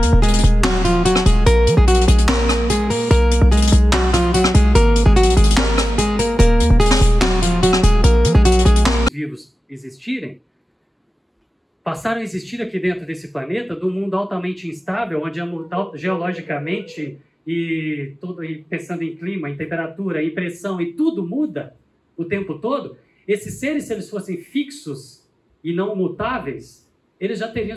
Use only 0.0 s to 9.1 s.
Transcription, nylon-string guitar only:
0.00 0.21 A#3 medium
0.00 0.20 A#4 medium
0.22 0.62 G#3 medium
0.22 0.61 G#4 medium
0.63 0.83 F#3 medium
0.63 0.82 F#4 medium
0.85 1.04 F3 medium
0.85 1.03 F4 medium
1.05 1.24 F#3 medium
1.05 1.24 F#4 medium
1.26 1.45 G#3 medium
1.26 1.45 G#4 medium
1.46 1.76 A#3 medium
1.46 1.75 A#4 loud
1.77 1.87 G#3 medium
1.77 1.87 G#4 medium
1.88 2.07 F#3 medium
1.88 2.06 F#4 medium
2.08 2.27 G#3 medium
2.08 2.27 G#4 medium
2.29 2.68 A#3 medium
2.29 2.67 A#4 medium
2.70 2.89 G#3 medium
2.70 2.89 G#4 medium
2.90 3.09 A#3 medium
2.90 3.09 A#4 medium
3.11 3.50 A#3 medium
3.11 3.49 A#4 medium
3.51 3.91 G#3 medium
3.51 3.90 G#4 medium
3.93 4.12 F#3 medium
3.93 4.12 F#4 medium
4.13 4.33 F3 medium
4.13 4.32 F4 medium
4.34 4.53 F#3 medium
4.34 4.53 F#4 medium
4.55 4.74 G#3 medium
4.55 4.73 G#4 medium
4.75 5.05 A#3 medium
4.75 5.04 A#4 loud
5.06 5.16 G#3 medium
5.06 5.15 G#4 medium
5.16 5.35 F#3 medium
5.16 5.35 F#4 medium
5.37 5.56 G#3 medium
5.37 5.56 G#4 medium
5.58 5.96 A#3 medium
5.58 5.96 A#4 medium
5.98 6.18 G#3 medium
5.98 6.17 G#4 medium
6.19 6.38 A#3 medium
6.19 6.38 A#4 medium
6.39 6.78 A#3 medium
6.39 6.78 A#4 loud
6.80 7.19 G#3 medium
6.80 7.19 G#4 medium
7.21 7.40 F#3 medium
7.21 7.40 F#4 medium
7.42 7.61 F3 medium
7.42 7.61 F4 medium
7.63 7.82 F#3 medium
7.63 7.82 F#4 medium
7.84 8.03 G#3 medium
7.84 8.02 G#4 medium
8.04 8.33 A#3 medium
8.04 8.33 A#4 loud
8.35 8.45 G#3 medium
8.35 8.44 G#4 medium
8.45 8.64 F#3 medium
8.45 8.64 F#4 medium
8.65 8.85 G#3 medium
8.65 8.84 G#4 medium
8.86 9.08 A#3 medium
8.86 9.08 A#4 medium

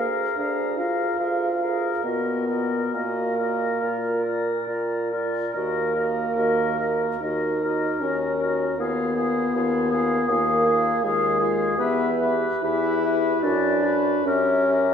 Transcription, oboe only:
0.00 0.38 A#4 soft
0.39 0.78 A#4 soft
0.79 1.18 A#4 soft
1.19 1.49 A#4 soft
1.61 2.03 A#4 soft
2.04 2.47 A#4 soft
2.47 2.92 A#4 soft
2.94 3.36 A#4 soft
3.37 3.80 A#4 soft
3.80 4.23 A#4 soft
4.24 4.66 A#4 soft
4.66 5.10 A#4 soft
5.11 5.52 A#4 soft
5.53 5.93 A#4 soft
5.94 6.35 A#4 soft
6.35 6.77 A#4 soft
6.79 7.21 A#4 soft
7.22 7.62 A#4 soft
7.64 8.01 A#4 soft
8.04 8.41 A#4 soft
8.42 8.79 A#4 soft
8.80 9.15 G#4 soft
9.16 9.53 G#4 soft
9.54 9.91 G#4 soft
9.91 10.27 G#4 soft
10.28 10.64 G#4 soft
10.65 11.01 G#4 soft
11.02 11.38 G#4 soft
11.39 11.77 G#4 soft
11.79 12.08 B4 soft
12.20 12.62 B4 soft
12.64 13.03 B4 soft
13.05 13.42 B4 medium
13.43 13.83 B4 soft
13.85 14.25 B4 soft
14.27 14.69 A#4 soft
14.72 14.94 A#4 soft

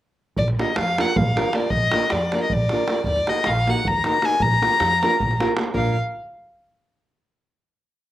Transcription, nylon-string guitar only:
0.59 0.71 A#3 medium
0.59 0.71 D4 medium
0.59 0.71 F4 medium
0.59 0.71 A#4 medium
0.98 1.10 A#3 medium
0.98 1.10 D4 medium
0.98 1.11 F4 medium
0.98 1.11 A#4 medium
1.35 1.47 A#3 medium
1.35 1.48 D4 medium
1.35 1.48 F4 medium
1.35 1.48 A#4 medium
1.53 1.65 A#3 medium
1.53 1.65 D4 soft
1.53 1.66 F4 soft
1.53 1.66 A#4 soft
1.92 2.04 A#3 medium
1.92 2.05 D4 medium
1.92 2.05 F4 soft
1.92 2.05 A#4 medium
2.33 2.45 A#3 medium
2.33 2.45 D4 medium
2.33 2.46 F4 medium
2.33 2.46 A#4 medium
2.72 2.83 A#3 medium
2.72 2.83 D4 medium
2.72 2.83 F4 medium
2.72 2.84 A#4 medium
2.88 2.99 A#3 medium
2.88 3.00 D4 soft
2.88 3.00 F4 soft
2.88 3.00 A#4 soft
3.27 3.39 A#3 medium
3.27 3.39 D#4 medium
3.27 3.40 F#4 medium
3.27 3.40 A#4 medium
3.67 3.79 A#3 medium
3.67 3.79 D#4 medium
3.67 3.80 F#4 medium
3.67 3.80 A#4 medium
4.05 4.17 A#3 medium
4.05 4.17 D#4 medium
4.05 4.17 F#4 medium
4.05 4.18 A#4 medium
4.22 4.34 A#3 soft
4.22 4.34 D#4 soft
4.22 4.34 F#4 soft
4.22 4.35 A#4 medium
4.62 4.74 A#3 medium
4.62 4.74 D4 medium
4.62 4.74 F4 medium
4.62 4.74 A#4 medium
5.02 5.14 A#3 medium
5.02 5.14 D4 medium
5.02 5.15 F4 medium
5.02 5.15 A#4 medium
5.40 5.51 A#3 medium
5.40 5.52 D4 medium
5.40 5.52 F4 medium
5.40 5.52 A#4 medium
5.56 5.68 A#3 medium
5.56 5.69 D4 medium
5.56 5.69 F4 soft
5.56 5.69 A#4 medium
5.74 5.95 A#3 medium
5.74 5.96 D4 medium
5.74 5.95 F4 medium
5.74 5.95 A#4 medium

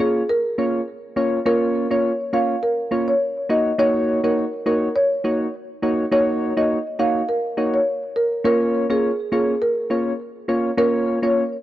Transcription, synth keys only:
0.00 0.23 A#3 medium
0.00 0.23 C#4 medium
0.00 0.23 F4 medium
0.00 0.23 C#5 medium
0.58 0.81 A#3 medium
0.58 0.81 C#4 medium
0.58 0.81 F4 medium
0.58 0.81 C#5 medium
1.16 1.39 A#3 medium
1.16 1.39 C#4 medium
1.16 1.39 F4 medium
1.16 1.39 C#5 medium
1.45 1.87 A#3 medium
1.45 1.87 C#4 medium
1.45 1.87 F4 medium
1.45 1.87 C#5 loud
1.90 2.12 A#3 medium
1.90 2.12 C#4 medium
1.90 2.12 F4 medium
1.90 2.12 C#5 medium
2.33 2.56 A#3 medium
2.33 2.56 C#4 medium
2.33 2.56 F4 medium
2.33 2.56 C#5 medium
2.91 3.14 A#3 medium
2.91 3.14 C#4 medium
2.91 3.14 F4 medium
2.91 3.14 C#5 medium
3.49 3.72 A#3 medium
3.49 3.72 D#4 medium
3.49 3.72 F#4 medium
3.49 3.72 C#5 medium
3.78 4.20 A#3 loud
3.78 4.20 D#4 medium
3.78 4.20 F#4 medium
3.78 4.20 C#5 loud
4.24 4.45 A#3 medium
4.24 4.45 D#4 medium
4.24 4.45 F#4 medium
4.24 4.45 C#5 medium
4.66 4.89 A#3 medium
4.66 4.89 D#4 medium
4.66 4.89 F#4 medium
4.66 4.89 C#5 medium
5.24 5.47 A#3 medium
5.24 5.47 D#4 medium
5.24 5.47 F#4 medium
5.24 5.47 C#5 medium
5.82 6.05 A#3 medium
5.82 6.05 D#4 medium
5.82 6.05 F#4 medium
5.82 6.05 C#5 medium
6.12 6.53 A#3 medium
6.12 6.53 D#4 medium
6.12 6.53 F#4 medium
6.12 6.53 C#5 loud
6.57 6.78 A#3 medium
6.57 6.78 D#4 medium
6.57 6.78 F#4 medium
6.57 6.78 C#5 medium
6.99 7.22 A#3 medium
6.99 7.22 D#4 medium
6.99 7.22 F#4 medium
6.99 7.22 C#5 medium
7.57 7.80 A#3 medium
7.57 7.80 D#4 medium
7.57 7.80 F#4 medium
7.57 7.80 C#5 medium
8.44 8.86 A#3 medium
8.44 8.86 C#4 medium
8.44 8.86 F4 medium
8.44 8.86 C#5 loud
8.90 9.11 A#3 medium
8.90 9.11 C#4 medium
8.90 9.11 F4 medium
8.90 9.11 C#5 medium
9.32 9.55 A#3 medium
9.32 9.55 C#4 medium
9.32 9.55 F4 medium
9.32 9.55 C#5 medium
9.90 10.13 A#3 medium
9.90 10.13 C#4 medium
9.90 10.13 F4 medium
9.90 10.13 C#5 medium
10.48 10.71 A#3 medium
10.48 10.71 C#4 medium
10.48 10.71 F4 medium
10.48 10.71 C#5 medium
10.77 11.19 A#3 medium
10.77 11.19 C#4 medium
10.77 11.19 F4 medium
10.77 11.19 C#5 loud
11.23 11.44 A#3 medium
11.23 11.44 C#4 medium
11.23 11.44 F4 medium
11.23 11.44 C#5 medium

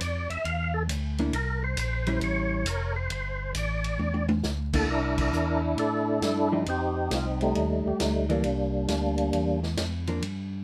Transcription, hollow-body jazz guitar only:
1.19 1.32 A#3 medium
1.19 1.33 D4 medium
1.19 1.33 E4 medium
2.07 2.64 G3 medium
2.07 2.64 C#4 medium
2.07 2.64 E4 medium
4.74 4.87 A#3 medium
4.74 4.88 D4 medium
4.74 4.88 E4 medium
6.52 6.65 F3 medium
6.52 6.65 A3 medium
6.52 6.66 D#4 medium
6.52 6.66 G4 medium
8.29 8.43 E3 medium
8.29 8.44 A#3 medium
8.29 8.44 D4 medium
10.08 10.21 F3 medium
10.08 10.22 A#3 medium
10.08 10.22 D4 medium

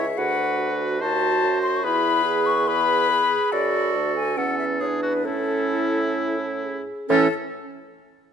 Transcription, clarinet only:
0.17 0.97 F#4 medium
1.01 1.85 F#4 medium
1.84 2.67 G#4 medium
2.67 3.51 G#4 medium
3.52 4.39 F#4 medium
4.37 4.82 C#4 medium
4.81 5.25 D4 medium
5.25 6.83 C#4 medium
7.09 7.27 C#4 loud

